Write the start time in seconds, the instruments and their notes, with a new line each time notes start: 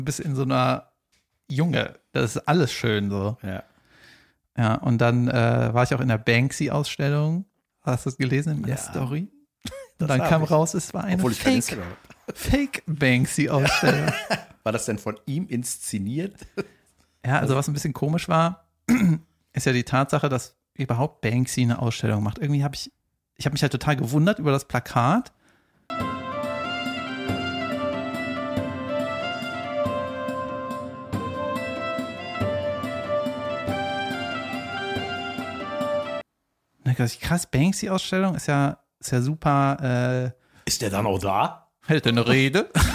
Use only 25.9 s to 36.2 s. Already playing: oud E4, recorder E5, hurdy-gurdy E5
25.99 viola da gamba C3, oud C4, recorder C5, hurdy-gurdy C5, riq, frame drum
26.31 oud D4, hurdy-gurdy D5, recorder D5
26.43 oud E4, hurdy-gurdy E5, riq, frame drum
26.63 oud F4, recorder F5, hurdy-gurdy F5, frame drum
26.86 riq
26.95 oud E4, recorder E5, hurdy-gurdy E5
27.07 oud G4, hurdy-gurdy G5
27.27 oud F4, hurdy-gurdy F5, recorder F5, riq, frame drum
27.59 oud E4, recorder E5, hurdy-gurdy E5
27.70 oud D4, recorder D5, hurdy-gurdy D5, riq, frame drum
27.92 oud E4, recorder E5, hurdy-gurdy E5, frame drum
28.13 oud E4, recorder E5, riq
28.36 oud D4, hurdy-gurdy D5
28.56 oud C4, recorder C5, hurdy-gurdy C5, riq, frame drum
28.87 oud D4, recorder D5, hurdy-gurdy D5 E5
28.99 oud E4, hurdy-gurdy E5, recorder E5, riq, frame drum
29.21 oud F4, hurdy-gurdy F5, recorder F5, frame drum
29.42 riq
29.52 oud E4, hurdy-gurdy E5
29.63 oud D4, hurdy-gurdy D5
29.84 oud C4, hurdy-gurdy C5, recorder C5, riq, frame drum
30.07 riq
30.28 riq
30.48 frame drum
30.71 riq, frame drum
30.91 frame drum
31.13 viola da gamba C3, oud C4, recorder C5, hurdy-gurdy C5, riq, frame drum
31.20 recorder A#4
31.27 recorder C5
31.34 oud D4, riq
31.56 oud E4, hurdy-gurdy E5, riq, frame drum
31.76 oud E4, hurdy-gurdy E5, recorder F5, frame drum
31.81 recorder E5
31.97 oud E4, hurdy-gurdy E5, riq
32.17 oud F4, recorder F5, hurdy-gurdy F5
32.34 hurdy-gurdy E5
32.40 oud D4, recorder D5, hurdy-gurdy D5, riq, frame drum
32.62 recorder D5, riq, frame drum
32.83 oud E4, recorder E5, hurdy-gurdy E5, riq, frame drum
33.03 oud D4, recorder D5, hurdy-gurdy D5, frame drum
33.26 riq
33.45 oud E4
33.49 hurdy-gurdy E5
33.66 oud G4, recorder G5, riq, frame drum
33.71 hurdy-gurdy G5
33.87 oud G4, riq
34.10 oud F4, hurdy-gurdy F5, recorder G5, riq, frame drum
34.15 recorder F5
34.31 oud E4, recorder E5, hurdy-gurdy E5, frame drum
34.49 oud F4, recorder F5 G5
34.53 hurdy-gurdy F5, riq
34.72 oud G4, recorder G5
34.77 hurdy-gurdy G5
34.95 oud F4, recorder F5, hurdy-gurdy F5, riq, frame drum
35.03 recorder G5
35.08 recorder F5
35.16 oud F4, riq
35.38 oud E4, hurdy-gurdy E5, riq
35.60 oud D4, recorder D5, hurdy-gurdy D5, frame drum
35.81 oud D4, riq, frame drum
36.02 oud E4, hurdy-gurdy E5, riq, frame drum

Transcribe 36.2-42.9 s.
Und dann dachte ich, krass, Banksy-Ausstellung ist ja, ist ja super, äh, Ist der dann auch da? hält er eine Rede,